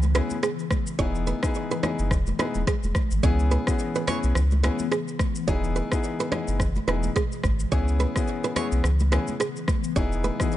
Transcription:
Already playing: sub bass C#2, ambient pad C#3 E3 B3
0.02 high conga, shaker
0.15 grand piano B3 C#4 E4 G#4, nylon-string guitar B4, cross-stick, high conga, shaker
0.30 high conga, shaker
0.43 nylon-string guitar G#4, cross-stick, shaker
0.59 shaker
0.71 kick, cross-stick, high conga, shaker
0.87 shaker
0.99 sub bass E1, ambient pad B2 G#3, grand piano B3 D#4 E4 G#4, nylon-string guitar C#5, kick, low conga, shaker
1.15 shaker
1.27 nylon-string guitar B4, high conga, shaker
1.43 grand piano B3 D#4 E4 G#4, kick, cross-stick, shaker
1.55 shaker
1.71 nylon-string guitar B4, shaker
1.83 grand piano B3 D#4 E4 G#4, nylon-string guitar C#5, cross-stick, high conga, low conga, shaker
1.99 sub bass F#1, shaker
2.11 sub bass E1, kick, cross-stick, low conga, shaker
2.27 high conga, shaker
2.39 grand piano B3 D#4 E4 G#4, nylon-string guitar B4, cross-stick, high conga, shaker
2.55 sub bass D#1, high conga, shaker
2.67 nylon-string guitar G#4, kick, cross-stick, shaker
2.83 sub bass E1, high conga, shaker
2.95 kick, cross-stick, high conga, shaker
3.11 sub bass G#1, shaker
3.23 sub bass C#2, ambient pad C#3 E3 B3, grand piano B3 C#4 E4 G#4, nylon-string guitar C#5, kick, low conga, shaker
3.39 shaker
3.51 nylon-string guitar B4, high conga, shaker
3.67 grand piano B3 C#4 E4 G#4, kick, cross-stick, shaker
3.79 shaker
3.95 nylon-string guitar B4, shaker
4.07 grand piano B3 C#4 E4 G#4, nylon-string guitar C#5, cross-stick, high conga, low conga, shaker
4.23 sub bass B1, shaker
4.35 sub bass C#2, cross-stick, low conga, shaker
4.51 high conga, shaker
4.63 grand piano B3 C#4 E4 G#4, nylon-string guitar B4, cross-stick, high conga, shaker
4.79 high conga, shaker
4.92 nylon-string guitar G#4, cross-stick, shaker
5.08 shaker
5.19 kick, cross-stick, high conga, shaker
5.35 shaker
5.47 sub bass E1, ambient pad B2 G#3, grand piano B3 D#4 E4 G#4, nylon-string guitar C#5, kick, low conga, shaker
5.64 shaker
5.76 nylon-string guitar B4, high conga, shaker
5.91 grand piano B3 D#4 E4 G#4, kick, cross-stick, shaker
6.03 shaker
6.20 nylon-string guitar B4, shaker
6.31 grand piano B3 D#4 E4 G#4, nylon-string guitar C#5, cross-stick, high conga, low conga, shaker
6.48 sub bass F#1, shaker
6.60 kick, cross-stick, low conga, shaker
6.76 high conga, shaker
6.87 sub bass E1, grand piano B3 D#4 E4 G#4, nylon-string guitar B4, cross-stick, high conga, shaker
7.03 high conga, shaker
7.16 nylon-string guitar G#4, kick, cross-stick, shaker
7.32 shaker
7.44 sub bass G#1, kick, cross-stick, high conga, shaker
7.60 shaker
7.71 sub bass C#2, ambient pad C#3 E3 B3, grand piano B3 C#4 E4 G#4, nylon-string guitar C#5, kick, low conga, shaker
7.88 shaker
8.00 nylon-string guitar B4, high conga, shaker
8.16 grand piano B3 C#4 E4 G#4, kick, cross-stick, shaker
8.28 shaker
8.44 nylon-string guitar B4, shaker
8.56 grand piano B3 C#4 E4 G#4, nylon-string guitar C#5, cross-stick, high conga, low conga, shaker
8.72 sub bass B1, shaker
8.84 sub bass C#2, cross-stick, low conga, shaker
9.00 high conga, shaker
9.12 grand piano B3 C#4 E4 G#4, nylon-string guitar B4, cross-stick, high conga, shaker
9.28 high conga, shaker
9.40 nylon-string guitar G#4, cross-stick, shaker
9.56 shaker
9.68 kick, cross-stick, high conga, shaker
9.84 shaker
9.96 sub bass E1, ambient pad B2 G#3, grand piano B3 D#4 E4 G#4, nylon-string guitar C#5, kick, low conga, shaker
10.12 shaker
10.24 nylon-string guitar B4, high conga, shaker
10.40 grand piano B3 D#4 E4 G#4, kick, cross-stick, shaker
10.52 shaker

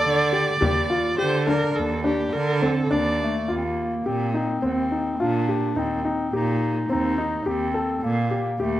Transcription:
Already playing: grand piano A4, clarinet D5, viola D5
0.05 cello D3
0.33 grand piano G4, frame drum
0.61 cello D#2, grand piano G4, frame drum
0.90 grand piano F4
1.18 cello D3, grand piano G4, viola C5
1.47 grand piano D4, viola A#4, frame drum
1.75 cello D#2, viola A4, frame drum
2.04 grand piano D4, viola G4
2.33 cello D3, viola A#4, frame drum
2.62 grand piano C4, viola A4, frame drum
2.90 cello D#2, grand piano D4, viola D5
3.23 clarinet A3
3.48 cello D#2, clarinet A#3, grand piano F4
3.57 clarinet C4
3.65 clarinet A#3
4.05 cello A#2, clarinet C4, grand piano G4
4.34 clarinet C4, grand piano D#4
4.62 cello D#2, grand piano C4, clarinet C4
4.92 grand piano D#4
5.19 cello A#2, clarinet D4, grand piano F4
5.49 grand piano G4
5.76 cello D#2, clarinet C4, grand piano D#4
6.05 grand piano D#4
6.33 cello A#2, clarinet D#4, grand piano G4
6.89 cello D#2, grand piano C4, clarinet D#4
7.18 grand piano D#4
7.46 cello D#2, clarinet C4, grand piano G4
7.74 grand piano A4
8.02 cello A#2, clarinet A#3
8.31 grand piano G4
8.59 cello D#2, clarinet A3, grand piano G4

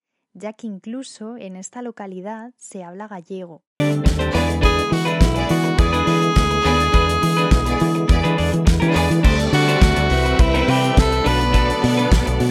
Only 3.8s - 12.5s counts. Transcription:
Already playing: fingered electric bass D3, tonewheel organ D3 G3 A3 C4 A4, clean electric guitar D4 G4 D5, tenor saxophone D4
3.91 muted clean electric guitar stroke, closed hi-hat
4.04 fingered electric bass D#2, muted clean electric guitar stroke, kick, snare, closed hi-hat
4.19 clean electric guitar D4 G4 C5, closed hi-hat
4.33 fingered electric bass E2, tonewheel organ E3 G#3 B3 E4, string section B3 G#4 D5, clean electric guitar D4 G#4 B4, open hi-hat
4.48 muted clean electric guitar stroke, closed hi-hat
4.61 clean electric guitar D4 G#4 B4, tenor saxophone G#4, kick, closed hi-hat
4.77 muted clean electric guitar stroke, closed hi-hat
4.90 fingered electric bass E3, tenor saxophone F#4, muted clean electric guitar stroke, open hi-hat
5.05 clean electric guitar D4 G#4 B4, tenor saxophone E4, closed hi-hat
5.20 fingered electric bass B1, muted clean electric guitar stroke, kick, snare, closed hi-hat
5.35 string section B3 G#4 D5, muted clean electric guitar stroke, closed hi-hat
5.49 fingered electric bass E3, tenor saxophone F#4, open hi-hat
5.64 muted clean electric guitar stroke, closed hi-hat
5.78 fingered electric bass E2, string section B3 G#4 D5, tenor saxophone G#4, muted clean electric guitar stroke, kick, closed hi-hat
5.93 clean electric guitar D4 G#4 B4, closed hi-hat
6.06 fingered electric bass E3, clean electric guitar D4 G#4 B4, open hi-hat
6.22 muted clean electric guitar stroke, closed hi-hat
6.36 fingered electric bass D2, kick, snare, closed hi-hat
6.51 muted clean electric guitar stroke, closed hi-hat
6.64 fingered electric bass D#2, string section B3 G#4 D5, clean electric guitar D4 G#4 B4, open hi-hat
6.79 muted clean electric guitar stroke, closed hi-hat
6.92 fingered electric bass E2, clean electric guitar D4 G#4 B4, kick, closed hi-hat
7.08 muted clean electric guitar stroke, closed hi-hat
7.22 fingered electric bass E3, muted clean electric guitar stroke, open hi-hat
7.37 clean electric guitar D4 G#4 B4, closed hi-hat
7.51 fingered electric bass B1, muted clean electric guitar stroke, kick, snare, closed hi-hat
7.66 string section B3 G#4 D5, muted clean electric guitar stroke, closed hi-hat
7.80 fingered electric bass E3, open hi-hat
7.95 muted clean electric guitar stroke, closed hi-hat
8.08 fingered electric bass E2, string section B3 G#4 D5, muted clean electric guitar stroke, kick, closed hi-hat
8.24 fingered electric bass E3, clean electric guitar D4 G#4 B4, closed hi-hat
8.36 fingered electric bass E2, clean electric guitar D4 G#4 D5, open hi-hat
8.52 fingered electric bass E3, muted clean electric guitar stroke, closed hi-hat
8.65 fingered electric bass E2, muted clean electric guitar stroke, kick, snare, closed hi-hat
8.80 fingered electric bass E3, clean electric guitar D4 G#4 B4, closed hi-hat
8.94 fingered electric bass E2, string section B3 G#4 D5, clean electric guitar D4 G#4 B4, open hi-hat
9.10 fingered electric bass E3, muted clean electric guitar stroke, closed hi-hat
9.23 fingered electric bass D2, tonewheel organ D3 G3 A3 C4 A4, string section G3 A3 D5, clean electric guitar D4 G4 C5, kick, crash
9.39 muted clean electric guitar stroke, closed hi-hat
9.53 fingered electric bass D3, tenor saxophone F#4, muted clean electric guitar stroke, open hi-hat
9.68 clean electric guitar D4 G4 C5, closed hi-hat
9.82 fingered electric bass D2, muted clean electric guitar stroke, kick, snare, closed hi-hat
9.96 fingered electric bass D2, muted clean electric guitar stroke, closed hi-hat
10.10 fingered electric bass C2, tonewheel organ E3 G3 B4, string section C4 B4 E5, open hi-hat
10.25 muted clean electric guitar stroke, closed hi-hat
10.39 fingered electric bass C2, tenor saxophone E4, muted clean electric guitar stroke, kick, closed hi-hat
10.54 clean electric guitar C4 E4 B4, closed hi-hat
10.67 fingered electric bass C3, clean electric guitar C4 E4 B4, tenor saxophone G4, open hi-hat
10.83 muted clean electric guitar stroke, closed hi-hat
10.97 fingered electric bass C2, tenor saxophone A4, kick, snare, closed hi-hat
11.11 muted clean electric guitar stroke, closed hi-hat
11.24 fingered electric bass B1, tonewheel organ D3 F#3 A3 B3 F#4, string section B3 A4 D5, clean electric guitar D4 A4 B4, tenor saxophone B4, open hi-hat
11.40 muted clean electric guitar stroke, closed hi-hat
11.53 clean electric guitar D4 A4 B4, kick, closed hi-hat
11.68 muted clean electric guitar stroke, closed hi-hat
11.82 fingered electric bass B2, muted clean electric guitar stroke, open hi-hat
11.97 clean electric guitar D4 A4 B4, closed hi-hat
12.11 fingered electric bass B1, muted clean electric guitar stroke, kick, snare, closed hi-hat
12.26 fingered electric bass B1, muted clean electric guitar stroke, closed hi-hat
12.40 fingered electric bass B2, open hi-hat

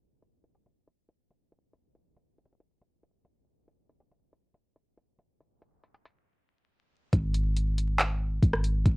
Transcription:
0.22 closed hi-hat
0.44 closed hi-hat
0.55 closed hi-hat
0.66 closed hi-hat
0.87 closed hi-hat
1.09 closed hi-hat
1.31 closed hi-hat
1.52 closed hi-hat
1.73 closed hi-hat
1.95 closed hi-hat
2.16 closed hi-hat
2.38 closed hi-hat
2.45 closed hi-hat
2.53 closed hi-hat
2.60 closed hi-hat
2.81 closed hi-hat
3.03 closed hi-hat
3.25 closed hi-hat
3.68 closed hi-hat
3.89 closed hi-hat
4.00 closed hi-hat
4.11 closed hi-hat
4.33 closed hi-hat
4.54 closed hi-hat
4.76 closed hi-hat
4.97 closed hi-hat
5.19 closed hi-hat
5.40 closed hi-hat
5.62 closed hi-hat
5.84 closed hi-hat
5.94 closed hi-hat
6.05 closed hi-hat
7.13 808-style bass G#1, kick, closed hi-hat
7.34 closed hi-hat
7.57 closed hi-hat
7.78 closed hi-hat
7.99 clap, closed hi-hat
8.43 808-style bass G#1, kick, closed hi-hat
8.53 cross-stick
8.64 closed hi-hat
8.86 808-style bass G#1, kick, closed hi-hat

